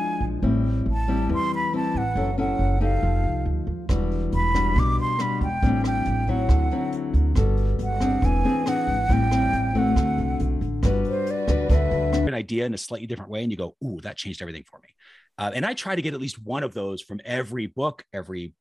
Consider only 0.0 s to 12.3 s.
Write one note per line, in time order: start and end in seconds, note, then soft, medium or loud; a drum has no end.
0.00 0.40 F3 medium
0.00 0.39 G#3 soft
0.00 0.39 D4 medium
0.00 0.40 E4 medium
0.00 0.23 G#5 medium
0.20 0.41 A#1 medium
0.42 0.83 A1 medium
0.42 1.27 A2 soft
0.42 0.86 G3 soft
0.42 0.86 C4 soft
0.42 0.86 E4 medium
0.86 1.26 A1 medium
0.91 1.29 A5 medium
1.08 1.70 G3 medium
1.08 1.70 C4 soft
1.08 1.70 E4 medium
1.29 1.50 E2 medium
1.29 2.14 E3 soft
1.34 1.52 C6 medium
1.55 1.73 B5 medium
1.73 2.02 G3 soft
1.73 2.02 C4 medium
1.73 2.02 E4 medium
1.73 1.99 A5 medium
1.94 2.14 A1 medium
1.94 2.39 F#5 medium
2.15 2.56 F#1 medium
2.15 3.01 F#3 soft
2.15 2.29 C#4 soft
2.15 2.29 E4 soft
2.15 2.29 A4 medium
2.38 2.78 C#4 medium
2.38 2.78 E4 medium
2.38 2.78 A4 medium
2.38 2.79 F#5 medium
2.59 2.99 F#1 medium
2.81 3.64 D#4 medium
2.81 3.64 G4 medium
2.81 3.64 A4 medium
2.81 3.43 F5 medium
3.03 3.23 F1 medium
3.03 3.87 F3 medium
3.24 3.43 C2 medium
3.45 3.65 D2 medium
3.67 3.87 D#2 medium
3.89 4.29 E1 medium
3.89 4.74 E3 soft
3.89 4.51 G3 soft
3.89 4.51 D4 soft
3.89 4.51 F#4 soft
3.89 kick medium
3.89 cross-stick medium
3.89 closed hi-hat soft
4.11 closed hi-hat soft
4.32 4.73 E1 medium
4.32 4.81 B5 medium
4.32 closed hi-hat soft
4.54 5.16 G3 soft
4.54 5.16 D4 soft
4.54 5.16 F#4 soft
4.54 kick soft
4.54 cross-stick soft
4.54 closed hi-hat soft
4.76 4.96 B1 medium
4.76 5.61 B2 soft
4.76 4.99 D6 medium
4.76 kick medium
4.76 closed hi-hat soft
4.98 5.23 C6 medium
4.98 closed hi-hat soft
5.19 5.47 G3 soft
5.19 5.47 D4 medium
5.19 5.47 F#4 medium
5.19 5.42 B5 medium
5.19 cross-stick soft
5.19 closed hi-hat soft
5.41 5.61 E1 medium
5.41 5.82 G5 medium
5.41 kick soft
5.41 closed hi-hat soft
5.62 6.03 A1 medium
5.62 6.47 A2 soft
5.62 6.24 G3 soft
5.62 6.24 C4 soft
5.62 6.24 D4 soft
5.62 kick soft
5.62 closed hi-hat soft
5.84 6.32 G5 medium
5.84 cross-stick medium
5.84 closed hi-hat soft
6.05 6.46 A1 medium
6.05 closed hi-hat soft
6.27 6.67 F#3 soft
6.27 6.68 C4 medium
6.27 6.68 E4 medium
6.27 6.94 F#5 medium
6.27 kick soft
6.27 closed hi-hat soft
6.49 6.69 D2 medium
6.49 7.34 D3 soft
6.49 kick soft
6.49 cross-stick medium
6.49 closed hi-hat soft
6.71 7.33 F#3 medium
6.71 7.33 C4 medium
6.71 7.33 E4 medium
6.71 closed hi-hat soft
6.92 closed hi-hat soft
7.13 7.34 D2 medium
7.13 kick soft
7.13 closed hi-hat soft
7.35 7.76 G1 medium
7.35 8.21 G3 soft
7.35 7.98 B3 soft
7.35 7.98 F#4 soft
7.35 7.98 A4 soft
7.35 kick medium
7.35 cross-stick medium
7.35 closed hi-hat soft
7.57 closed hi-hat soft
7.79 8.19 G1 medium
7.79 8.27 F#5 medium
7.79 closed hi-hat soft
8.00 8.41 C4 medium
8.00 8.41 D4 medium
8.00 8.41 G#4 medium
8.00 kick soft
8.00 cross-stick soft
8.00 closed hi-hat soft
8.22 8.42 E1 medium
8.22 9.07 E3 medium
8.22 8.70 G#5 medium
8.22 kick medium
8.22 closed hi-hat soft
8.44 8.63 C4 medium
8.44 8.63 D4 medium
8.44 8.63 G#4 medium
8.44 closed hi-hat soft
8.66 8.95 C4 medium
8.66 8.95 D4 soft
8.66 8.96 G#4 medium
8.66 9.14 F#5 medium
8.66 cross-stick medium
8.66 closed hi-hat soft
8.87 9.08 G#1 medium
8.87 kick soft
8.87 closed hi-hat soft
9.09 9.50 A1 medium
9.09 9.94 A2 soft
9.09 9.28 G3 soft
9.09 9.28 C4 medium
9.09 9.28 E4 soft
9.09 9.80 G5 loud
9.09 kick medium
9.09 closed hi-hat soft
9.31 9.71 G3 medium
9.31 9.71 C4 medium
9.31 9.71 E4 medium
9.31 cross-stick soft
9.31 closed hi-hat soft
9.53 9.93 A1 medium
9.53 closed hi-hat soft
9.75 10.58 A3 medium
9.75 10.58 C4 soft
9.75 10.58 F#4 medium
9.75 10.41 F#5 medium
9.75 kick soft
9.75 closed hi-hat soft
9.96 10.16 D2 medium
9.96 10.81 D3 soft
9.96 kick medium
9.96 cross-stick medium
9.96 closed hi-hat soft
10.18 10.37 C2 medium
10.18 closed hi-hat soft
10.40 10.59 B1 medium
10.40 closed hi-hat soft
10.61 10.80 A1 medium
10.61 kick soft
10.61 closed hi-hat soft
10.83 11.03 G1 medium
10.83 11.68 G3 soft
10.83 12.27 G3 medium
10.83 11.45 D4 soft
10.83 12.27 F#4 medium
10.83 11.45 F#4 medium
10.83 12.27 B4 medium
10.83 11.45 B4 soft
10.83 kick medium
10.83 cross-stick medium
10.83 closed hi-hat soft
11.04 11.32 C5 medium
11.04 closed hi-hat soft
11.26 closed hi-hat soft
11.31 11.76 D5 medium
11.48 11.68 D2 medium
11.48 11.66 D4 medium
11.48 11.66 F#4 medium
11.48 11.67 B4 medium
11.48 kick soft
11.48 cross-stick medium
11.48 closed hi-hat soft
11.69 11.89 D2 medium
11.69 12.27 D3 medium
11.69 12.09 D4 medium
11.69 12.10 F#4 medium
11.69 12.10 B4 medium
11.69 kick medium
11.69 closed hi-hat soft
11.74 12.27 E5 medium
11.91 12.27 D2 medium
11.91 closed hi-hat soft
12.13 12.27 D4 medium
12.13 12.27 F#4 medium
12.13 12.27 B4 medium
12.13 cross-stick medium
12.13 closed hi-hat soft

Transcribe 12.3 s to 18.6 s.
an idea in a slightly different way and you go, Ooh, that changed everything for me. Uh, and I try to get at least one of those from every book, every